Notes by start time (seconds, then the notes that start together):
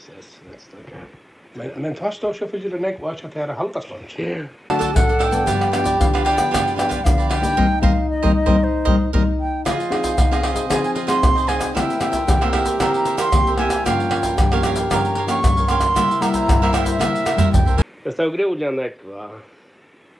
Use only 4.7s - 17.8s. Already playing: D3 F#3 A3 F#4 A5
4.70 D4
4.79 D4 A4 D5 F#5, pandeiro, shaker, surdo
4.94 A2 F#3 A3 D4 A4 F#5, pandeiro, tamborim, shaker, surdo
5.07 A4 D5 F#5, pandeiro, shaker
5.19 D4 A4 D5 F#5, pandeiro, tamborim
5.23 G5
5.31 F3 B3 D4 A4 D5 F#5, pandeiro, shaker, surdo
5.46 G2 F4 G4 B4 D5, pandeiro, shaker, surdo
5.61 pandeiro, tamborim, shaker
5.72 F3 B3 D4 F4 G4 B4 D5 G5, pandeiro, tamborim, shaker
5.84 G4 B4 D5, pandeiro, shaker, surdo
6.00 D3 F3 B3 D4 F5, pandeiro, shaker, surdo
6.13 F4 G4 B4 D5, pandeiro, tamborim, shaker
6.25 F4 G4 B4 D5 G5, pandeiro
6.37 F3 B3 D4 G4 B4 D5, pandeiro, tamborim, shaker, surdo
6.51 G2 F4 G4 B4 D5, pandeiro, tamborim, shaker, surdo
6.68 pandeiro, shaker
6.76 F3 B3 D4 F4 G4 B4 D5 G5, pandeiro, tamborim, shaker
6.89 F4 G4 B4 D5, pandeiro, shaker, surdo
7.04 D3 F3 B3 D4 F5, pandeiro, tamborim, shaker, surdo
7.18 G4 B4 D5, pandeiro, shaker
7.30 F4 G4 B4 D5 G5, pandeiro, tamborim
7.42 A#3 D#4 G4 B4 D5, pandeiro, shaker, surdo
7.51 D4
7.57 G3 A#3 C4 D#4 A#4 C5 D#5, surdo
7.81 G3 A#3 C4 A#4 C5 D#5 F5, surdo
8.10 D#5
8.23 G3 A#3 C4 A#4 C5 D#5, surdo
8.35 D#5
8.46 G3 A#3 C4 A#4 C5 D#5, surdo
8.64 C5
8.85 G3 A#3 C4 A#4 C5 D#5, surdo
9.13 G3 A#3 C4 D#4 A#4 C5 D#5, surdo
9.40 G5
9.65 F3 F4 G#4 C5 D#5 F5, pandeiro, tamborim, shaker, surdo
9.80 pandeiro, shaker
9.90 C4 D#4 F4 G#4 C5 D#5, pandeiro, tamborim
10.03 G#4 C5 D#5, pandeiro, shaker, surdo
10.17 C3 D#4, pandeiro, tamborim, shaker, surdo
10.31 C4 D#4 F4 G#4 C5 D#5, pandeiro, tamborim, shaker
10.37 B3
10.43 C4 F4 G#4 C5 D#5, pandeiro, tamborim
10.54 C4 D#4 G#4 C5 D#5, pandeiro, shaker, surdo
10.58 G#4
10.69 F3 C4 D#4 F4 G#4 C5 D#5 G#5, pandeiro, tamborim, shaker, surdo
10.84 G#5, pandeiro, shaker
10.95 F4 G#4 C5 D#5, pandeiro
11.07 C4 D#4 F4 G#4 C5 D#5 C6, pandeiro, tamborim, shaker
11.23 C3, pandeiro, tamborim, shaker, surdo
11.35 G#4 C5 D#5, pandeiro, shaker, surdo
11.47 C4 D#4 F4 G#4 C5 D#5 G#5, pandeiro, tamborim
11.59 G#4 C5 D#5, pandeiro, tamborim, shaker, surdo
11.75 E3 A#3 C4 E4 G4 A#4 C5 E5 G5, pandeiro, tamborim, shaker, surdo
11.90 pandeiro, shaker
12.00 A#3 C4 E4 G4 A#4 C5 E5, pandeiro, tamborim, shaker
12.12 A#4 C5 E5, pandeiro, shaker, surdo
12.27 E3 A#3 C4 G4, pandeiro, tamborim, shaker, surdo
12.41 A#3 C4 E4 G4 A#4 C5 E5, pandeiro, tamborim, shaker
12.53 E4 A#4 C5 E5, pandeiro, tamborim, surdo
12.65 A#4 C5 E5, pandeiro, shaker, surdo
12.80 E3 A#3 C4 E4 G4 A#4 C5 E5 A#5, pandeiro, tamborim, shaker, surdo
12.94 A#5, pandeiro, shaker
13.05 E4 A#4 C5 E5, pandeiro, shaker
13.17 E4 A#4 C5 E5 C6, pandeiro, tamborim, shaker
13.32 E3 A#3 C4 G4, pandeiro, tamborim, shaker, surdo
13.47 A#4 C5 E5, pandeiro, shaker, surdo
13.58 A#3 C4 E4 G4 A#4 C5 E5 G#5, pandeiro, tamborim
13.70 A#4 C5 E5, pandeiro, tamborim, shaker, surdo
13.85 G2 F3 A#3 C#4 F4 G4 A#4 C#5 F5 G5, pandeiro, tamborim, shaker, surdo
14.00 pandeiro, shaker
14.10 F3 A#3 C#4 G4 A#4 C#5 F5, pandeiro, tamborim
14.23 A#4 C#5 F5, pandeiro, shaker, surdo
14.38 G2 G4, pandeiro, tamborim, shaker, surdo
14.51 F3 A#3 C#4 G4 A#4 C#5 F5, pandeiro, tamborim, shaker
14.63 G4 A#4 C#5 F5, pandeiro, tamborim, shaker, surdo
14.76 A#4 C#5 F5, pandeiro, shaker, surdo
14.90 G2 F3 A#3 C#4 G4 A#4 C#5 F5 A#5, pandeiro, tamborim, shaker, surdo
15.05 A#5, pandeiro, shaker
15.15 G4 A#4 C#5 F5, pandeiro
15.27 F3 A#3 C#4 G4 A#4 C#5 F5 C#6, pandeiro, tamborim, shaker
15.43 G2, pandeiro, tamborim, shaker, surdo
15.57 A#4 C#5 F5, pandeiro, shaker, surdo
15.68 F3 A#3 C#4 G4 A#4 C#5 F5 C6, pandeiro, tamborim, shaker
15.81 A#4 C#5 F5, pandeiro, tamborim, shaker, surdo
15.94 C3 G3 A#3 E4 A#4 C5 E5, pandeiro, tamborim, shaker, surdo
16.11 pandeiro, shaker
16.20 G3 A#3 E4 A#4 C5 E5 A#5, pandeiro, tamborim, shaker
16.33 A#4 C5 E5 A#5, pandeiro, shaker, surdo
16.46 G2, pandeiro, tamborim, shaker, surdo
16.60 G3 A#3 E4 A#4 C5 E5, pandeiro, tamborim, shaker
16.73 E4 A#4 C5 E5 G5, pandeiro, tamborim, shaker
16.85 A#4 C5 E5, pandeiro, shaker, surdo
16.99 C3 G3 A#3 E4 A#4 C5 E5, pandeiro, tamborim, shaker, surdo
17.15 pandeiro, shaker
17.26 E4 A#4 C5 E5, pandeiro, tamborim, shaker
17.36 G3 A#3 E4 A#4 C5 E5, surdo, pandeiro, shaker
17.51 G2 G5, surdo, pandeiro, shaker
17.66 A#4 C5 E5, pandeiro, shaker, surdo
17.76 G3 A#3 E4 A#4 G#5, pandeiro, surdo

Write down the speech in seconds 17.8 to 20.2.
Det står groliga nekva. va.